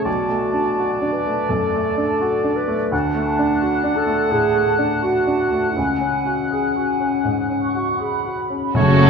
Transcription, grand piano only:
0, 0, Header, 1, 2, 480
1, 0, Start_track
1, 0, Tempo, 709220
1, 45, Time_signature, 4, 2, 24, 8
1, 3404, Tempo, 744417
1, 6027, End_track
2, 0, Start_track
2, 0, Title_t, "Grand piano"
2, 0, Program_c, 0, 0
2, 0, Control_c, 0, 64, 127
2, 37, Note_on_c, 0, 35, 42
2, 59, Control_c, 0, 64, 0
2, 175, Control_c, 0, 64, 127
2, 199, Note_on_c, 0, 57, 31
2, 360, Note_on_c, 0, 62, 30
2, 464, Note_off_c, 0, 57, 0
2, 530, Note_on_c, 0, 66, 31
2, 625, Note_off_c, 0, 62, 0
2, 688, Note_on_c, 0, 62, 34
2, 790, Note_off_c, 0, 66, 0
2, 855, Note_on_c, 0, 57, 28
2, 947, Note_off_c, 0, 62, 0
2, 984, Note_off_c, 0, 35, 0
2, 1010, Note_on_c, 0, 42, 39
2, 1111, Note_off_c, 0, 57, 0
2, 1174, Note_on_c, 0, 57, 36
2, 1270, Note_off_c, 0, 42, 0
2, 1335, Note_on_c, 0, 62, 39
2, 1433, Note_off_c, 0, 57, 0
2, 1493, Note_on_c, 0, 66, 39
2, 1594, Note_off_c, 0, 62, 0
2, 1651, Note_on_c, 0, 62, 42
2, 1753, Note_off_c, 0, 66, 0
2, 1812, Note_on_c, 0, 57, 37
2, 1910, Note_off_c, 0, 62, 0
2, 1974, Note_on_c, 0, 38, 48
2, 1975, Note_off_c, 0, 57, 0
2, 1991, Control_c, 0, 64, 0
2, 2089, Control_c, 0, 64, 127
2, 2129, Note_on_c, 0, 57, 39
2, 2293, Note_on_c, 0, 62, 40
2, 2381, Note_off_c, 0, 57, 0
2, 2447, Note_on_c, 0, 66, 40
2, 2541, Note_off_c, 0, 62, 0
2, 2596, Note_on_c, 0, 62, 43
2, 2697, Note_off_c, 0, 66, 0
2, 2749, Note_on_c, 0, 57, 40
2, 2853, Note_off_c, 0, 62, 0
2, 2891, Note_off_c, 0, 38, 0
2, 2916, Note_on_c, 0, 45, 40
2, 3010, Note_off_c, 0, 57, 0
2, 3075, Note_on_c, 0, 57, 37
2, 3175, Note_off_c, 0, 45, 0
2, 3237, Note_on_c, 0, 62, 36
2, 3337, Note_off_c, 0, 57, 0
2, 3400, Note_on_c, 0, 66, 36
2, 3495, Note_off_c, 0, 62, 0
2, 3559, Note_on_c, 0, 62, 34
2, 3652, Note_off_c, 0, 66, 0
2, 3717, Note_on_c, 0, 57, 32
2, 3811, Note_off_c, 0, 62, 0
2, 3876, Note_off_c, 0, 57, 0
2, 3877, Note_on_c, 0, 37, 37
2, 3889, Control_c, 0, 64, 0
2, 3982, Control_c, 0, 64, 127
2, 4033, Note_on_c, 0, 61, 25
2, 4193, Note_on_c, 0, 66, 25
2, 4293, Note_off_c, 0, 61, 0
2, 4357, Note_on_c, 0, 68, 29
2, 4453, Note_off_c, 0, 66, 0
2, 4520, Note_on_c, 0, 66, 25
2, 4615, Note_off_c, 0, 68, 0
2, 4675, Note_on_c, 0, 61, 26
2, 4776, Note_off_c, 0, 66, 0
2, 4815, Note_off_c, 0, 37, 0
2, 4832, Note_on_c, 0, 44, 25
2, 4934, Note_off_c, 0, 61, 0
2, 4993, Note_on_c, 0, 61, 23
2, 5092, Note_off_c, 0, 44, 0
2, 5156, Note_on_c, 0, 66, 25
2, 5253, Note_off_c, 0, 61, 0
2, 5311, Note_on_c, 0, 68, 26
2, 5415, Note_off_c, 0, 66, 0
2, 5480, Note_on_c, 0, 66, 23
2, 5576, Note_off_c, 0, 68, 0
2, 5641, Note_on_c, 0, 61, 24
2, 5741, Note_off_c, 0, 66, 0
2, 5803, Note_on_c, 0, 42, 48
2, 5804, Note_off_c, 0, 61, 0
2, 5819, Control_c, 0, 64, 0
2, 5936, Control_c, 0, 64, 127
2, 5964, Note_on_c, 0, 57, 40
2, 6027, Note_off_c, 0, 42, 0
2, 6027, Note_off_c, 0, 57, 0
2, 6027, End_track
0, 0, End_of_file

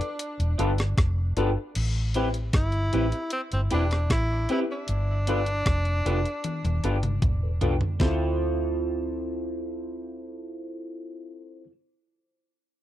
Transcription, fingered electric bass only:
0, 0, Header, 1, 2, 480
1, 0, Start_track
1, 0, Tempo, 780234
1, 1079, Time_signature, 4, 2, 24, 8
1, 7890, End_track
2, 0, Start_track
2, 0, Title_t, "Fingered electric bass"
2, 0, Program_c, 0, 33
2, 242, Note_on_c, 0, 28, 95
2, 349, Note_off_c, 0, 28, 0
2, 364, Note_on_c, 0, 31, 86
2, 581, Note_off_c, 0, 31, 0
2, 603, Note_on_c, 0, 29, 83
2, 821, Note_off_c, 0, 29, 0
2, 841, Note_on_c, 0, 31, 92
2, 952, Note_off_c, 0, 31, 0
2, 1084, Note_on_c, 0, 33, 101
2, 1537, Note_off_c, 0, 33, 0
2, 1561, Note_on_c, 0, 31, 96
2, 1780, Note_off_c, 0, 31, 0
2, 1806, Note_on_c, 0, 33, 89
2, 1915, Note_off_c, 0, 33, 0
2, 2171, Note_on_c, 0, 31, 78
2, 2275, Note_off_c, 0, 31, 0
2, 2292, Note_on_c, 0, 28, 88
2, 2506, Note_off_c, 0, 28, 0
2, 2524, Note_on_c, 0, 33, 80
2, 2742, Note_off_c, 0, 33, 0
2, 3007, Note_on_c, 0, 31, 100
2, 3459, Note_off_c, 0, 31, 0
2, 3486, Note_on_c, 0, 29, 102
2, 3703, Note_off_c, 0, 29, 0
2, 3727, Note_on_c, 0, 29, 81
2, 3836, Note_off_c, 0, 29, 0
2, 4087, Note_on_c, 0, 28, 89
2, 4193, Note_off_c, 0, 28, 0
2, 4207, Note_on_c, 0, 31, 90
2, 4424, Note_off_c, 0, 31, 0
2, 4445, Note_on_c, 0, 28, 89
2, 4663, Note_off_c, 0, 28, 0
2, 4686, Note_on_c, 0, 36, 77
2, 4796, Note_off_c, 0, 36, 0
2, 4924, Note_on_c, 0, 38, 94
2, 7159, Note_off_c, 0, 38, 0
2, 7890, End_track
0, 0, End_of_file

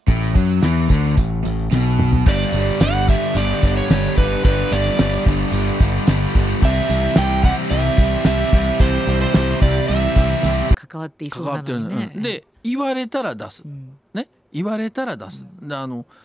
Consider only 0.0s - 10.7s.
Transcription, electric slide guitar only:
0, 0, Header, 1, 2, 480
1, 0, Start_track
1, 0, Tempo, 545455
1, 70, Time_signature, 4, 2, 24, 8
1, 9456, End_track
2, 0, Start_track
2, 0, Title_t, "Electric slide guitar"
2, 0, Program_c, 0, 29
2, 2016, Note_on_c, 0, 74, 109
2, 2485, Note_on_c, 0, 78, 89
2, 2500, Note_off_c, 0, 74, 0
2, 2723, Note_off_c, 0, 78, 0
2, 2726, Note_on_c, 0, 76, 99
2, 2964, Note_on_c, 0, 74, 99
2, 2968, Note_off_c, 0, 76, 0
2, 3316, Note_off_c, 0, 74, 0
2, 3320, Note_on_c, 0, 73, 77
2, 3653, Note_off_c, 0, 73, 0
2, 3677, Note_on_c, 0, 71, 76
2, 3907, Note_off_c, 0, 71, 0
2, 3918, Note_on_c, 0, 71, 103
2, 4157, Note_on_c, 0, 74, 82
2, 4164, Note_off_c, 0, 71, 0
2, 4603, Note_off_c, 0, 74, 0
2, 5851, Note_on_c, 0, 76, 115
2, 6321, Note_on_c, 0, 79, 86
2, 6337, Note_off_c, 0, 76, 0
2, 6553, Note_off_c, 0, 79, 0
2, 6556, Note_on_c, 0, 78, 103
2, 6621, Note_off_c, 0, 78, 0
2, 6781, Note_on_c, 0, 76, 104
2, 7263, Note_off_c, 0, 76, 0
2, 7273, Note_on_c, 0, 76, 102
2, 7750, Note_on_c, 0, 72, 99
2, 7768, Note_off_c, 0, 76, 0
2, 8098, Note_off_c, 0, 72, 0
2, 8109, Note_on_c, 0, 72, 86
2, 8465, Note_off_c, 0, 72, 0
2, 8469, Note_on_c, 0, 74, 75
2, 8692, Note_off_c, 0, 74, 0
2, 8696, Note_on_c, 0, 76, 85
2, 9387, Note_off_c, 0, 76, 0
2, 9456, End_track
0, 0, End_of_file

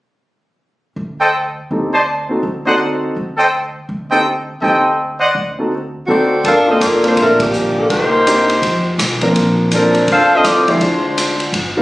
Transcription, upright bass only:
0, 0, Header, 1, 2, 480
1, 0, Start_track
1, 0, Key_signature, -2, "minor"
1, 0, Tempo, 364299
1, 805, Time_signature, 4, 2, 24, 8
1, 15573, End_track
2, 0, Start_track
2, 0, Title_t, "Upright bass"
2, 0, Program_c, 0, 32
2, 1269, Note_on_c, 0, 38, 68
2, 2043, Note_off_c, 0, 38, 0
2, 2247, Note_on_c, 0, 38, 65
2, 3013, Note_off_c, 0, 38, 0
2, 3199, Note_on_c, 0, 38, 67
2, 3969, Note_off_c, 0, 38, 0
2, 4168, Note_on_c, 0, 38, 64
2, 4934, Note_off_c, 0, 38, 0
2, 5122, Note_on_c, 0, 38, 74
2, 5891, Note_off_c, 0, 38, 0
2, 6086, Note_on_c, 0, 38, 68
2, 6853, Note_off_c, 0, 38, 0
2, 7046, Note_on_c, 0, 38, 72
2, 7813, Note_off_c, 0, 38, 0
2, 8013, Note_on_c, 0, 38, 65
2, 8458, Note_off_c, 0, 38, 0
2, 8482, Note_on_c, 0, 31, 74
2, 8932, Note_off_c, 0, 31, 0
2, 8968, Note_on_c, 0, 29, 72
2, 9415, Note_off_c, 0, 29, 0
2, 9445, Note_on_c, 0, 34, 75
2, 10358, Note_off_c, 0, 34, 0
2, 10407, Note_on_c, 0, 36, 78
2, 11319, Note_off_c, 0, 36, 0
2, 11356, Note_on_c, 0, 41, 71
2, 11807, Note_off_c, 0, 41, 0
2, 11831, Note_on_c, 0, 35, 70
2, 12284, Note_off_c, 0, 35, 0
2, 12316, Note_on_c, 0, 34, 75
2, 13232, Note_off_c, 0, 34, 0
2, 13279, Note_on_c, 0, 29, 76
2, 14193, Note_off_c, 0, 29, 0
2, 14235, Note_on_c, 0, 38, 77
2, 15150, Note_off_c, 0, 38, 0
2, 15185, Note_on_c, 0, 31, 74
2, 15573, Note_off_c, 0, 31, 0
2, 15573, End_track
0, 0, End_of_file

